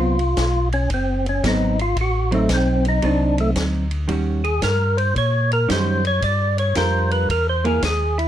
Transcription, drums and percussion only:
0, 0, Header, 1, 2, 480
1, 0, Start_track
1, 0, Tempo, 532387
1, 1770, Time_signature, 4, 2, 24, 8
1, 7457, End_track
2, 0, Start_track
2, 0, Title_t, "Drums"
2, 171, Note_on_c, 9, 51, 44
2, 261, Note_off_c, 9, 51, 0
2, 332, Note_on_c, 9, 44, 50
2, 332, Note_on_c, 9, 51, 68
2, 333, Note_on_c, 9, 38, 69
2, 335, Note_on_c, 9, 36, 25
2, 422, Note_off_c, 9, 44, 0
2, 422, Note_off_c, 9, 51, 0
2, 424, Note_off_c, 9, 38, 0
2, 425, Note_off_c, 9, 36, 0
2, 653, Note_on_c, 9, 51, 46
2, 743, Note_off_c, 9, 51, 0
2, 809, Note_on_c, 9, 51, 64
2, 813, Note_on_c, 9, 36, 25
2, 899, Note_off_c, 9, 51, 0
2, 903, Note_off_c, 9, 36, 0
2, 1137, Note_on_c, 9, 51, 45
2, 1227, Note_off_c, 9, 51, 0
2, 1296, Note_on_c, 9, 36, 27
2, 1297, Note_on_c, 9, 44, 58
2, 1297, Note_on_c, 9, 51, 70
2, 1299, Note_on_c, 9, 38, 67
2, 1386, Note_off_c, 9, 36, 0
2, 1387, Note_off_c, 9, 44, 0
2, 1387, Note_off_c, 9, 51, 0
2, 1389, Note_off_c, 9, 38, 0
2, 1616, Note_on_c, 9, 51, 49
2, 1706, Note_off_c, 9, 51, 0
2, 1772, Note_on_c, 9, 36, 23
2, 1772, Note_on_c, 9, 51, 63
2, 1862, Note_off_c, 9, 51, 0
2, 1863, Note_off_c, 9, 36, 0
2, 2091, Note_on_c, 9, 51, 45
2, 2181, Note_off_c, 9, 51, 0
2, 2244, Note_on_c, 9, 44, 58
2, 2244, Note_on_c, 9, 51, 68
2, 2246, Note_on_c, 9, 38, 66
2, 2250, Note_on_c, 9, 36, 18
2, 2335, Note_off_c, 9, 44, 0
2, 2335, Note_off_c, 9, 51, 0
2, 2336, Note_off_c, 9, 38, 0
2, 2340, Note_off_c, 9, 36, 0
2, 2567, Note_on_c, 9, 51, 49
2, 2658, Note_off_c, 9, 51, 0
2, 2724, Note_on_c, 9, 51, 60
2, 2729, Note_on_c, 9, 36, 20
2, 2814, Note_off_c, 9, 51, 0
2, 2820, Note_off_c, 9, 36, 0
2, 3047, Note_on_c, 9, 51, 50
2, 3137, Note_off_c, 9, 51, 0
2, 3205, Note_on_c, 9, 44, 64
2, 3205, Note_on_c, 9, 51, 69
2, 3207, Note_on_c, 9, 38, 69
2, 3209, Note_on_c, 9, 36, 23
2, 3295, Note_off_c, 9, 44, 0
2, 3295, Note_off_c, 9, 51, 0
2, 3297, Note_off_c, 9, 38, 0
2, 3299, Note_off_c, 9, 36, 0
2, 3524, Note_on_c, 9, 51, 49
2, 3614, Note_off_c, 9, 51, 0
2, 3683, Note_on_c, 9, 51, 63
2, 3689, Note_on_c, 9, 36, 18
2, 3773, Note_off_c, 9, 51, 0
2, 3779, Note_off_c, 9, 36, 0
2, 4006, Note_on_c, 9, 51, 46
2, 4097, Note_off_c, 9, 51, 0
2, 4164, Note_on_c, 9, 44, 56
2, 4164, Note_on_c, 9, 51, 67
2, 4166, Note_on_c, 9, 38, 68
2, 4170, Note_on_c, 9, 36, 24
2, 4255, Note_off_c, 9, 44, 0
2, 4255, Note_off_c, 9, 51, 0
2, 4256, Note_off_c, 9, 38, 0
2, 4260, Note_off_c, 9, 36, 0
2, 4490, Note_on_c, 9, 51, 49
2, 4580, Note_off_c, 9, 51, 0
2, 4652, Note_on_c, 9, 51, 62
2, 4653, Note_on_c, 9, 36, 27
2, 4742, Note_off_c, 9, 51, 0
2, 4743, Note_off_c, 9, 36, 0
2, 4972, Note_on_c, 9, 51, 46
2, 5062, Note_off_c, 9, 51, 0
2, 5134, Note_on_c, 9, 36, 22
2, 5135, Note_on_c, 9, 44, 52
2, 5135, Note_on_c, 9, 51, 72
2, 5137, Note_on_c, 9, 38, 75
2, 5224, Note_off_c, 9, 36, 0
2, 5225, Note_off_c, 9, 44, 0
2, 5225, Note_off_c, 9, 51, 0
2, 5227, Note_off_c, 9, 38, 0
2, 5451, Note_on_c, 9, 51, 50
2, 5541, Note_off_c, 9, 51, 0
2, 5610, Note_on_c, 9, 51, 68
2, 5613, Note_on_c, 9, 36, 24
2, 5700, Note_off_c, 9, 51, 0
2, 5703, Note_off_c, 9, 36, 0
2, 5933, Note_on_c, 9, 51, 49
2, 6023, Note_off_c, 9, 51, 0
2, 6088, Note_on_c, 9, 44, 50
2, 6088, Note_on_c, 9, 51, 70
2, 6089, Note_on_c, 9, 38, 65
2, 6094, Note_on_c, 9, 36, 17
2, 6178, Note_off_c, 9, 44, 0
2, 6178, Note_off_c, 9, 51, 0
2, 6179, Note_off_c, 9, 38, 0
2, 6184, Note_off_c, 9, 36, 0
2, 6413, Note_on_c, 9, 51, 47
2, 6503, Note_off_c, 9, 51, 0
2, 6578, Note_on_c, 9, 36, 24
2, 6580, Note_on_c, 9, 51, 66
2, 6668, Note_off_c, 9, 36, 0
2, 6670, Note_off_c, 9, 51, 0
2, 6896, Note_on_c, 9, 51, 48
2, 6986, Note_off_c, 9, 51, 0
2, 7055, Note_on_c, 9, 44, 65
2, 7055, Note_on_c, 9, 51, 76
2, 7056, Note_on_c, 9, 38, 74
2, 7058, Note_on_c, 9, 36, 23
2, 7145, Note_off_c, 9, 44, 0
2, 7145, Note_off_c, 9, 51, 0
2, 7147, Note_off_c, 9, 38, 0
2, 7148, Note_off_c, 9, 36, 0
2, 7383, Note_on_c, 9, 51, 49
2, 7457, Note_off_c, 9, 51, 0
2, 7457, End_track
0, 0, End_of_file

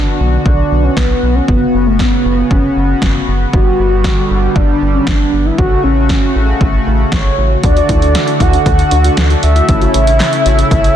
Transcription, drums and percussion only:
0, 0, Header, 1, 2, 480
1, 0, Start_track
1, 0, Tempo, 512821
1, 1388, Time_signature, 4, 2, 24, 8
1, 10253, End_track
2, 0, Start_track
2, 0, Title_t, "Drums"
2, 427, Note_on_c, 9, 36, 98
2, 521, Note_off_c, 9, 36, 0
2, 906, Note_on_c, 9, 36, 111
2, 910, Note_on_c, 9, 38, 106
2, 999, Note_off_c, 9, 36, 0
2, 1004, Note_off_c, 9, 38, 0
2, 1388, Note_on_c, 9, 36, 99
2, 1482, Note_off_c, 9, 36, 0
2, 1866, Note_on_c, 9, 36, 103
2, 1871, Note_on_c, 9, 38, 104
2, 1959, Note_off_c, 9, 36, 0
2, 1965, Note_off_c, 9, 38, 0
2, 2347, Note_on_c, 9, 36, 103
2, 2441, Note_off_c, 9, 36, 0
2, 2825, Note_on_c, 9, 36, 113
2, 2831, Note_on_c, 9, 38, 104
2, 2919, Note_off_c, 9, 36, 0
2, 2924, Note_off_c, 9, 38, 0
2, 3308, Note_on_c, 9, 36, 101
2, 3402, Note_off_c, 9, 36, 0
2, 3785, Note_on_c, 9, 36, 103
2, 3789, Note_on_c, 9, 38, 102
2, 3878, Note_off_c, 9, 36, 0
2, 3883, Note_off_c, 9, 38, 0
2, 4266, Note_on_c, 9, 36, 102
2, 4359, Note_off_c, 9, 36, 0
2, 4744, Note_on_c, 9, 36, 115
2, 4748, Note_on_c, 9, 38, 105
2, 4838, Note_off_c, 9, 36, 0
2, 4842, Note_off_c, 9, 38, 0
2, 5227, Note_on_c, 9, 36, 104
2, 5320, Note_off_c, 9, 36, 0
2, 5704, Note_on_c, 9, 36, 107
2, 5708, Note_on_c, 9, 38, 106
2, 5797, Note_off_c, 9, 36, 0
2, 5801, Note_off_c, 9, 38, 0
2, 6185, Note_on_c, 9, 36, 105
2, 6279, Note_off_c, 9, 36, 0
2, 6664, Note_on_c, 9, 36, 113
2, 6668, Note_on_c, 9, 38, 101
2, 6757, Note_off_c, 9, 36, 0
2, 6761, Note_off_c, 9, 38, 0
2, 7146, Note_on_c, 9, 42, 70
2, 7147, Note_on_c, 9, 36, 105
2, 7240, Note_off_c, 9, 42, 0
2, 7241, Note_off_c, 9, 36, 0
2, 7269, Note_on_c, 9, 42, 51
2, 7362, Note_off_c, 9, 42, 0
2, 7386, Note_on_c, 9, 36, 99
2, 7386, Note_on_c, 9, 42, 91
2, 7479, Note_off_c, 9, 36, 0
2, 7480, Note_off_c, 9, 42, 0
2, 7509, Note_on_c, 9, 42, 59
2, 7602, Note_off_c, 9, 42, 0
2, 7627, Note_on_c, 9, 42, 77
2, 7628, Note_on_c, 9, 38, 105
2, 7721, Note_off_c, 9, 42, 0
2, 7722, Note_off_c, 9, 38, 0
2, 7746, Note_on_c, 9, 42, 58
2, 7839, Note_off_c, 9, 42, 0
2, 7864, Note_on_c, 9, 36, 85
2, 7868, Note_on_c, 9, 42, 77
2, 7958, Note_off_c, 9, 36, 0
2, 7962, Note_off_c, 9, 42, 0
2, 7988, Note_on_c, 9, 42, 52
2, 8081, Note_off_c, 9, 42, 0
2, 8105, Note_on_c, 9, 36, 89
2, 8107, Note_on_c, 9, 42, 70
2, 8199, Note_off_c, 9, 36, 0
2, 8201, Note_off_c, 9, 42, 0
2, 8227, Note_on_c, 9, 42, 49
2, 8320, Note_off_c, 9, 42, 0
2, 8343, Note_on_c, 9, 42, 77
2, 8437, Note_off_c, 9, 42, 0
2, 8466, Note_on_c, 9, 42, 61
2, 8559, Note_off_c, 9, 42, 0
2, 8584, Note_on_c, 9, 42, 65
2, 8587, Note_on_c, 9, 38, 112
2, 8678, Note_off_c, 9, 42, 0
2, 8680, Note_off_c, 9, 38, 0
2, 8708, Note_on_c, 9, 42, 53
2, 8802, Note_off_c, 9, 42, 0
2, 8826, Note_on_c, 9, 42, 82
2, 8919, Note_off_c, 9, 42, 0
2, 8947, Note_on_c, 9, 42, 55
2, 9041, Note_off_c, 9, 42, 0
2, 9066, Note_on_c, 9, 42, 74
2, 9067, Note_on_c, 9, 36, 109
2, 9159, Note_off_c, 9, 42, 0
2, 9161, Note_off_c, 9, 36, 0
2, 9187, Note_on_c, 9, 42, 52
2, 9281, Note_off_c, 9, 42, 0
2, 9306, Note_on_c, 9, 42, 93
2, 9400, Note_off_c, 9, 42, 0
2, 9429, Note_on_c, 9, 42, 59
2, 9522, Note_off_c, 9, 42, 0
2, 9548, Note_on_c, 9, 42, 81
2, 9549, Note_on_c, 9, 38, 107
2, 9549, Note_on_c, 9, 39, 91
2, 9642, Note_off_c, 9, 42, 0
2, 9643, Note_off_c, 9, 38, 0
2, 9643, Note_off_c, 9, 39, 0
2, 9667, Note_on_c, 9, 42, 59
2, 9761, Note_off_c, 9, 42, 0
2, 9789, Note_on_c, 9, 42, 74
2, 9883, Note_off_c, 9, 42, 0
2, 9909, Note_on_c, 9, 42, 51
2, 10003, Note_off_c, 9, 42, 0
2, 10026, Note_on_c, 9, 36, 88
2, 10029, Note_on_c, 9, 42, 73
2, 10120, Note_off_c, 9, 36, 0
2, 10123, Note_off_c, 9, 42, 0
2, 10150, Note_on_c, 9, 42, 48
2, 10243, Note_off_c, 9, 42, 0
2, 10253, End_track
0, 0, End_of_file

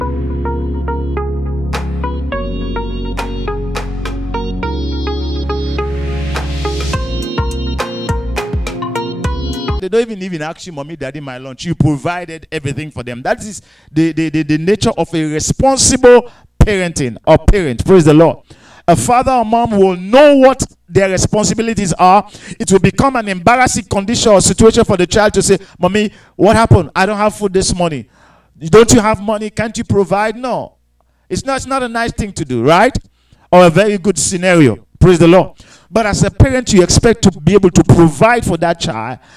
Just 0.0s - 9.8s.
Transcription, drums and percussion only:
0, 0, Header, 1, 2, 480
1, 0, Start_track
1, 0, Key_signature, -5, "minor"
1, 0, Tempo, 576923
1, 12, Time_signature, 4, 2, 24, 8
1, 8150, End_track
2, 0, Start_track
2, 0, Title_t, "Drums"
2, 1449, Note_on_c, 9, 39, 92
2, 1453, Note_on_c, 9, 37, 96
2, 1453, Note_on_c, 9, 38, 114
2, 1532, Note_off_c, 9, 39, 0
2, 1536, Note_off_c, 9, 37, 0
2, 1536, Note_off_c, 9, 38, 0
2, 2650, Note_on_c, 9, 39, 81
2, 2654, Note_on_c, 9, 38, 103
2, 2733, Note_off_c, 9, 39, 0
2, 2737, Note_off_c, 9, 38, 0
2, 3129, Note_on_c, 9, 39, 84
2, 3133, Note_on_c, 9, 38, 110
2, 3212, Note_off_c, 9, 39, 0
2, 3216, Note_off_c, 9, 38, 0
2, 3373, Note_on_c, 9, 37, 93
2, 3373, Note_on_c, 9, 38, 66
2, 3456, Note_off_c, 9, 37, 0
2, 3456, Note_off_c, 9, 38, 0
2, 5290, Note_on_c, 9, 39, 88
2, 5294, Note_on_c, 9, 37, 94
2, 5294, Note_on_c, 9, 38, 108
2, 5373, Note_off_c, 9, 39, 0
2, 5377, Note_off_c, 9, 37, 0
2, 5377, Note_off_c, 9, 38, 0
2, 5661, Note_on_c, 9, 38, 61
2, 5745, Note_off_c, 9, 38, 0
2, 5772, Note_on_c, 9, 42, 84
2, 5772, Note_on_c, 9, 76, 82
2, 5773, Note_on_c, 9, 36, 113
2, 5855, Note_off_c, 9, 42, 0
2, 5855, Note_off_c, 9, 76, 0
2, 5856, Note_off_c, 9, 36, 0
2, 6010, Note_on_c, 9, 42, 60
2, 6013, Note_on_c, 9, 69, 71
2, 6094, Note_off_c, 9, 42, 0
2, 6096, Note_off_c, 9, 69, 0
2, 6140, Note_on_c, 9, 36, 99
2, 6140, Note_on_c, 9, 76, 81
2, 6223, Note_off_c, 9, 36, 0
2, 6223, Note_off_c, 9, 76, 0
2, 6250, Note_on_c, 9, 42, 86
2, 6333, Note_off_c, 9, 42, 0
2, 6487, Note_on_c, 9, 39, 91
2, 6489, Note_on_c, 9, 42, 48
2, 6491, Note_on_c, 9, 38, 110
2, 6492, Note_on_c, 9, 69, 74
2, 6492, Note_on_c, 9, 76, 72
2, 6570, Note_off_c, 9, 39, 0
2, 6572, Note_off_c, 9, 42, 0
2, 6574, Note_off_c, 9, 38, 0
2, 6576, Note_off_c, 9, 69, 0
2, 6576, Note_off_c, 9, 76, 0
2, 6730, Note_on_c, 9, 42, 82
2, 6732, Note_on_c, 9, 36, 89
2, 6813, Note_off_c, 9, 42, 0
2, 6816, Note_off_c, 9, 36, 0
2, 6967, Note_on_c, 9, 39, 95
2, 6969, Note_on_c, 9, 42, 54
2, 6971, Note_on_c, 9, 38, 121
2, 6973, Note_on_c, 9, 69, 84
2, 7051, Note_off_c, 9, 39, 0
2, 7053, Note_off_c, 9, 42, 0
2, 7054, Note_off_c, 9, 38, 0
2, 7056, Note_off_c, 9, 69, 0
2, 7098, Note_on_c, 9, 36, 92
2, 7181, Note_off_c, 9, 36, 0
2, 7211, Note_on_c, 9, 38, 76
2, 7212, Note_on_c, 9, 42, 74
2, 7294, Note_off_c, 9, 38, 0
2, 7295, Note_off_c, 9, 42, 0
2, 7339, Note_on_c, 9, 76, 85
2, 7422, Note_off_c, 9, 76, 0
2, 7451, Note_on_c, 9, 42, 55
2, 7452, Note_on_c, 9, 69, 71
2, 7534, Note_off_c, 9, 42, 0
2, 7535, Note_off_c, 9, 69, 0
2, 7689, Note_on_c, 9, 42, 82
2, 7690, Note_on_c, 9, 76, 85
2, 7691, Note_on_c, 9, 36, 112
2, 7772, Note_off_c, 9, 42, 0
2, 7774, Note_off_c, 9, 36, 0
2, 7774, Note_off_c, 9, 76, 0
2, 7930, Note_on_c, 9, 42, 61
2, 7934, Note_on_c, 9, 69, 71
2, 8013, Note_off_c, 9, 42, 0
2, 8018, Note_off_c, 9, 69, 0
2, 8060, Note_on_c, 9, 36, 99
2, 8061, Note_on_c, 9, 76, 80
2, 8143, Note_off_c, 9, 36, 0
2, 8145, Note_off_c, 9, 76, 0
2, 8150, End_track
0, 0, End_of_file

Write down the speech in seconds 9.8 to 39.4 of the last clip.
they don't even even ask you mommy daddy my lunch. You provided everything for them. That is the the, the, the nature of a responsible parenting or parent. Praise the lord a father or mom will know what their responsibilities are. It will become an embarrassing condition or situation for the child to say, Mommy, what happened? I don't have food this morning. Don't you have money? Can't you provide? No. It's not, it's not a nice thing to do, right? Or a very good scenario. Praise the Lord. But as a parent, you expect to be able to provide for that child.